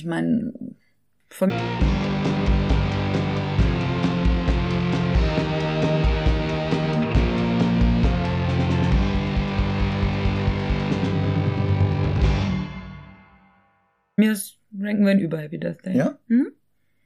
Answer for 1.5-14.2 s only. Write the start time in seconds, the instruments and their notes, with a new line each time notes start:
Already playing: distorted electric guitar A#2 F3 A#3, transistor combo organ F4 A#4
1.58 transistor combo organ A#5, ride
1.78 distorted electric guitar G2 D3, transistor combo organ G4 B4, kick, snare, crash
1.83 distorted electric guitar G3, transistor combo organ D5
2.04 ride
2.24 snare, ride
2.46 kick, ride
2.69 distorted electric guitar G2 D3, kick, snare, ride
2.74 distorted electric guitar G3
2.92 ride
3.14 snare, ride
3.37 ride
3.59 distorted electric guitar F2 C3, transistor combo organ F4 A4, kick, snare, ride
3.63 distorted electric guitar F3, transistor combo organ C5
3.81 ride
4.03 snare, ride
4.25 kick, ride
4.48 distorted electric guitar F2 C3, kick, snare, ride
4.52 distorted electric guitar F3
4.70 ride
4.92 snare, ride
5.14 distorted electric guitar D#3 A#3, transistor combo organ G4 A#4 D#5, kick, crash
5.19 distorted electric guitar D#4
5.38 snare
5.60 ride
5.82 snare, ride
6.04 distorted electric guitar D#3 A#3 D#4, kick, ride
6.26 kick, snare, ride
6.49 ride
6.71 snare, ride
6.93 ride
7.12 distorted electric guitar A#2, transistor combo organ F4 A#4 D5, kick, ride
7.16 distorted electric guitar F3 A#3, snare
7.38 ride
7.60 snare, ride
7.80 transistor combo organ D5, kick, ride
8.00 distorted electric guitar F2, transistor combo organ F4 A4, kick, snare, ride
8.05 distorted electric guitar C3 F3, transistor combo organ C5 F5
8.24 transistor combo organ A5, ride
8.45 transistor combo organ G5, snare
8.59 snare
8.70 transistor combo organ A5, snare
8.82 snare
8.90 distorted electric guitar G2 D3, transistor combo organ D4 G4 B4, kick, crash
8.96 distorted electric guitar G3
9.14 kick, crash
9.27 crash
9.37 kick, crash
9.48 crash
9.58 kick, crash
9.70 crash
9.79 kick, crash
9.91 crash
10.03 kick, crash
10.13 crash
10.25 kick, crash
10.36 crash
10.47 kick, crash
10.59 crash
10.70 kick, crash
10.79 crash
10.91 snare
11.03 snare
11.13 high tom
11.24 high tom
11.35 high tom
11.47 mid tom
11.57 mid tom
11.69 mid tom
11.80 mid tom
11.92 mid tom
12.04 floor tom
12.16 transistor combo organ D4 G4 B4, floor tom
12.20 distorted electric guitar G2 D3 G3, kick, snare, crash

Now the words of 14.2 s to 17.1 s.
mir ist, ranken wir ihn über Happy Death Day. Ja? Mhm.